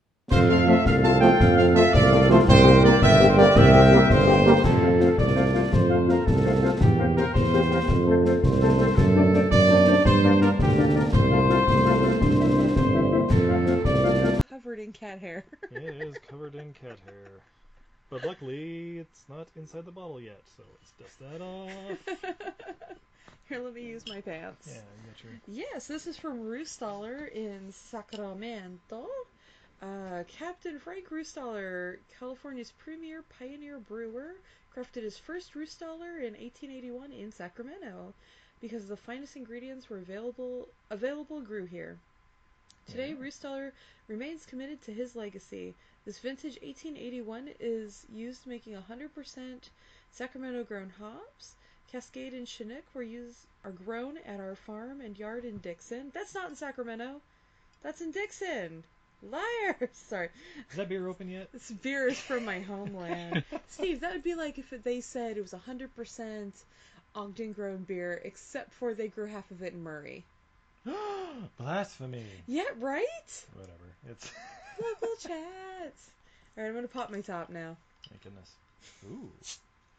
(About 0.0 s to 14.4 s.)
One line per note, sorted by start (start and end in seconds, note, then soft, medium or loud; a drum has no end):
0.31 0.77 F2 medium
0.31 0.82 A4 medium
0.31 0.39 C5 loud
0.31 0.82 F5 medium
0.31 concert bass drum loud
0.31 snare medium
0.31 crash medium
0.49 0.56 A3 medium
0.49 0.56 C4 medium
0.49 0.56 F4 medium
0.49 0.67 F5 medium
0.66 0.74 F3 medium
0.66 0.73 A3 medium
0.66 0.75 A3 medium
0.66 0.74 C4 medium
0.66 0.74 F4 medium
0.66 0.86 E5 medium
0.86 1.31 C2 medium
0.86 2.44 A4 medium
0.86 0.94 F5 medium
0.86 2.44 F5 medium
0.86 concert bass drum medium
0.86 snare medium
1.04 1.11 A3 medium
1.04 1.10 C4 medium
1.04 1.10 F4 medium
1.04 1.21 A5 loud
1.04 snare medium
1.21 1.28 F3 medium
1.21 1.28 A3 medium
1.21 1.29 A3 medium
1.21 1.29 C4 medium
1.21 1.29 F4 medium
1.21 1.55 G5 medium
1.21 snare medium
1.40 1.85 F2 medium
1.40 concert bass drum medium
1.40 snare medium
1.57 1.65 A3 medium
1.57 1.65 C4 medium
1.57 1.65 F4 medium
1.57 1.65 F5 loud
1.57 snare medium
1.75 1.81 F3 medium
1.75 1.81 A3 medium
1.75 1.83 A3 medium
1.75 1.83 C4 medium
1.75 1.83 F4 medium
1.75 1.93 E5 loud
1.75 snare medium
1.93 2.39 C2 medium
1.93 2.27 D5 loud
1.93 concert bass drum medium
1.93 snare medium
2.12 2.18 A3 medium
2.12 2.19 C4 medium
2.12 2.18 F4 medium
2.30 2.36 F3 medium
2.30 2.36 A3 medium
2.30 2.37 A3 medium
2.30 2.36 C4 medium
2.30 2.36 F4 medium
2.30 2.39 C5 medium
2.47 2.93 C2 loud
2.47 3.01 A#4 medium
2.47 2.82 C5 loud
2.47 2.98 G5 medium
2.47 concert bass drum medium
2.47 snare medium
2.65 2.72 A#3 medium
2.65 2.72 C4 medium
2.65 2.71 G4 medium
2.83 2.91 G3 medium
2.83 2.90 A#3 medium
2.83 2.91 A#3 medium
2.83 2.90 C4 medium
2.83 2.90 G4 medium
2.83 3.01 D5 loud
3.02 3.47 G1 medium
3.02 3.53 A#4 medium
3.02 3.28 E5 loud
3.02 3.53 G5 medium
3.02 concert bass drum medium
3.02 snare medium
3.20 3.27 A#3 medium
3.20 3.26 C4 medium
3.20 3.27 G4 medium
3.20 snare medium
3.30 3.38 C5 medium
3.37 3.44 G3 medium
3.37 3.44 A#3 medium
3.37 3.45 A#3 medium
3.37 3.45 C4 medium
3.37 3.44 G4 medium
3.37 3.55 D5 loud
3.37 snare medium
3.55 4.01 C2 loud
3.55 4.43 A#4 medium
3.55 4.10 E5 loud
3.55 4.43 G5 medium
3.55 concert bass drum loud
3.55 snare medium
3.74 3.81 A#3 medium
3.74 3.80 C4 medium
3.74 3.80 G4 medium
3.74 snare medium
3.91 3.99 G3 medium
3.91 3.98 A#3 medium
3.91 3.99 A#3 medium
3.91 3.98 C4 medium
3.91 3.98 G4 medium
3.91 snare medium
4.10 4.55 G1 medium
4.10 4.61 C5 loud
4.10 concert bass drum medium
4.10 snare medium
4.27 4.34 A#3 medium
4.27 4.34 C4 medium
4.27 4.34 G4 medium
4.46 4.53 G3 medium
4.46 4.52 A#3 medium
4.46 4.53 A#3 medium
4.46 4.53 C4 medium
4.46 4.53 G4 medium
4.64 5.10 F2 medium
4.64 5.15 A4 medium
4.64 concert bass drum medium
4.64 snare medium
4.64 crash soft
4.82 4.89 A3 soft
4.82 4.89 C4 soft
4.82 4.89 F4 medium
4.82 4.89 C5 soft
4.82 4.89 F5 medium
5.00 5.07 A3 soft
5.00 5.07 C4 medium
5.00 5.07 F4 soft
5.00 5.07 C5 soft
5.00 5.08 F5 medium
5.00 snare medium
5.18 5.63 C2 medium
5.18 5.69 D5 medium
5.18 concert bass drum medium
5.18 snare medium
5.36 5.42 A3 soft
5.36 5.43 C4 soft
5.36 5.43 F4 medium
5.36 5.42 C5 soft
5.36 5.42 F5 medium
5.54 5.61 A3 soft
5.54 5.61 C4 medium
5.54 5.61 F4 soft
5.54 5.61 C5 medium
5.54 5.61 F5 soft
5.73 6.18 F2 medium
5.73 6.09 C5 medium
5.73 concert bass drum medium
5.73 snare medium
5.90 5.97 A3 medium
5.90 5.97 C4 soft
5.90 5.97 F4 medium
5.90 5.96 C5 soft
5.90 5.96 F5 soft
6.07 6.15 A3 soft
6.07 6.15 C4 soft
6.07 6.15 F4 soft
6.07 6.27 A#4 medium
6.07 6.14 C5 soft
6.07 6.14 F5 medium
6.07 snare soft
6.26 6.68 C2 medium
6.26 6.81 A4 medium
6.26 concert bass drum medium
6.26 snare medium
6.44 6.52 A3 soft
6.44 6.52 C4 medium
6.44 6.52 F4 soft
6.44 6.51 C5 soft
6.44 6.51 F5 soft
6.62 6.70 A3 medium
6.62 6.70 C4 medium
6.62 6.69 F4 soft
6.62 6.69 C5 medium
6.62 6.69 F5 medium
6.81 7.26 E2 medium
6.81 7.14 G4 medium
6.81 concert bass drum medium
6.81 snare medium
6.99 7.05 A#3 medium
6.99 7.05 C4 medium
6.99 7.05 G4 medium
6.99 7.05 A#4 medium
6.99 7.05 C5 medium
7.17 7.24 A#3 medium
7.17 7.24 C4 soft
7.17 7.24 G4 medium
7.17 7.34 A#4 medium
7.17 7.24 A#4 medium
7.17 7.24 C5 medium
7.17 snare soft
7.34 7.80 E2 medium
7.34 8.21 C5 medium
7.34 concert bass drum medium
7.34 snare medium
7.54 7.60 A#3 medium
7.54 7.60 C4 medium
7.54 7.61 G4 medium
7.54 7.60 A#4 soft
7.54 7.60 C5 medium
7.71 7.78 A#3 medium
7.71 7.78 C4 medium
7.71 7.78 G4 medium
7.71 7.79 A#4 medium
7.71 7.79 C5 medium
7.88 8.34 F2 medium
7.88 concert bass drum medium
7.88 snare medium
8.06 8.13 A3 medium
8.06 8.13 C4 medium
8.06 8.13 A4 medium
8.06 8.15 A4 medium
8.06 8.14 C5 medium
8.25 8.31 A3 soft
8.25 8.32 C4 medium
8.25 8.31 A4 soft
8.25 8.33 A4 medium
8.25 8.32 C5 medium
8.25 snare medium
8.43 8.88 C2 medium
8.43 8.94 C5 medium
8.43 concert bass drum medium
8.43 snare medium
8.62 8.69 A3 medium
8.62 8.68 C4 medium
8.62 8.68 A4 medium
8.62 8.69 A4 medium
8.62 8.68 C5 medium
8.79 8.86 A3 medium
8.79 8.85 C4 medium
8.79 8.86 A4 medium
8.79 8.86 C5 medium
8.96 9.42 F#2 medium
8.96 9.51 A4 loud
8.96 concert bass drum medium
8.96 snare medium
8.96 crash soft
9.15 9.22 A3 medium
9.15 9.22 C4 medium
9.15 9.22 D4 medium
9.15 9.22 C5 medium
9.15 9.22 D5 medium
9.34 9.41 A3 soft
9.34 9.40 C4 soft
9.34 9.41 D4 medium
9.34 9.40 C5 medium
9.34 9.41 D5 medium
9.34 snare medium
9.50 9.97 F#2 medium
9.50 10.01 D5 loud
9.50 concert bass drum medium
9.50 snare medium
9.70 9.76 A3 medium
9.70 9.77 C4 medium
9.70 9.76 D4 medium
9.70 9.77 C5 medium
9.70 9.77 D5 medium
9.88 9.94 A3 medium
9.88 9.95 C4 medium
9.88 9.94 D4 medium
9.88 9.95 C5 medium
9.88 9.95 D5 medium
10.05 10.51 G2 medium
10.05 10.39 C5 medium
10.05 concert bass drum medium
10.05 snare medium
10.23 10.30 A#3 medium
10.23 10.31 D4 medium
10.23 10.30 A#4 medium
10.23 10.30 D5 medium
10.41 10.48 A#3 medium
10.41 10.48 D4 medium
10.41 10.48 A#4 medium
10.41 10.50 A#4 medium
10.41 10.48 D5 medium
10.41 snare medium
10.59 11.05 D2 medium
10.59 10.94 G4 medium
10.59 concert bass drum medium
10.59 snare medium
10.77 10.85 A#3 medium
10.77 10.85 D4 medium
10.77 10.84 A#4 medium
10.77 10.84 D5 soft
10.95 11.03 A#3 medium
10.95 11.02 D4 medium
10.95 11.01 A#4 medium
10.95 11.04 A#4 medium
10.95 11.02 D5 medium
11.13 11.59 C2 medium
11.13 12.72 C5 loud
11.13 concert bass drum medium
11.13 snare medium
11.31 11.39 A3 medium
11.31 11.39 C4 medium
11.31 11.39 F4 medium
11.31 11.38 A4 soft
11.31 11.38 F5 medium
11.49 11.56 A3 soft
11.49 11.56 C4 soft
11.49 11.56 F4 soft
11.49 11.56 A4 medium
11.49 11.56 F5 medium
11.49 snare medium
11.67 12.13 C2 medium
11.67 12.22 A3 medium
11.67 concert bass drum medium
11.67 snare medium
11.86 11.93 A3 medium
11.86 11.92 C4 soft
11.86 11.92 F4 medium
11.86 11.92 A4 medium
11.86 11.93 F5 soft
12.02 12.09 A3 soft
12.02 12.09 C4 soft
12.02 12.09 F4 soft
12.02 12.10 A4 medium
12.02 12.10 F5 soft
12.21 12.67 C2 medium
12.21 12.78 D4 medium
12.21 concert bass drum medium
12.21 snare medium
12.39 12.46 G3 medium
12.39 12.46 C4 soft
12.39 12.46 E4 medium
12.39 12.47 C5 soft
12.39 12.46 E5 soft
12.58 12.65 G3 soft
12.58 12.65 C4 soft
12.58 12.65 E4 soft
12.58 12.65 C5 soft
12.58 12.65 E5 soft
12.76 13.18 G1 medium
12.76 13.13 C4 medium
12.76 13.27 C5 medium
12.76 concert bass drum medium
12.76 snare medium
12.94 13.01 G3 medium
12.94 13.01 C4 soft
12.94 13.01 E4 soft
12.94 13.01 C5 soft
12.94 13.01 E5 soft
13.11 13.19 G3 soft
13.11 13.30 A#3 soft
13.11 13.19 C4 soft
13.11 13.19 E4 soft
13.11 13.19 C5 soft
13.11 13.19 E5 soft
13.30 13.76 F2 medium
13.30 13.81 A4 medium
13.30 concert bass drum medium
13.30 snare medium
13.30 crash soft
13.48 13.55 A3 soft
13.48 13.56 C4 medium
13.48 13.55 F4 medium
13.48 13.55 C5 soft
13.48 13.55 F5 soft
13.66 13.74 A3 soft
13.66 13.73 C4 soft
13.66 13.74 F4 soft
13.66 13.73 C5 medium
13.66 13.73 F5 soft
13.66 snare medium
13.85 14.30 C2 medium
13.85 14.35 D5 medium
13.85 concert bass drum medium
13.85 snare medium
14.03 14.10 A3 soft
14.03 14.10 C4 medium
14.03 14.10 F4 medium
14.03 14.10 C5 soft
14.03 14.09 F5 soft
14.21 14.29 A3 medium
14.21 14.29 C4 soft
14.21 14.29 F4 medium
14.21 14.27 C5 soft
14.21 14.28 F5 soft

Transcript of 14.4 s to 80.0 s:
covered in cat hair. it is covered in cat hair. But luckily, it's not inside the bottle yet, so let's dust that off. Here, let me use my pants. Yeah, you got your. Yes, this is from Ruhstaller in Sacramento. Uh, Captain Frank Ruhstaller, California's premier pioneer brewer, crafted his first Ruhstaller in 1881 in Sacramento because the finest ingredients were available available grew here. Today, Ruhstaller remains committed to his legacy. This vintage 1881 is used making 100% Sacramento-grown hops. Cascade and Chinook were used are grown at our farm and yard in Dixon. That's not in Sacramento. That's in Dixon. Liar! Sorry. Is that beer open yet? This beer is from my homeland. Steve, that would be like if they said it was 100% Ogden grown beer, except for they grew half of it in Murray. Blasphemy. Yeah, right? Whatever. It's. Local chats. Alright, I'm gonna pop my top now. Thank goodness. Ooh.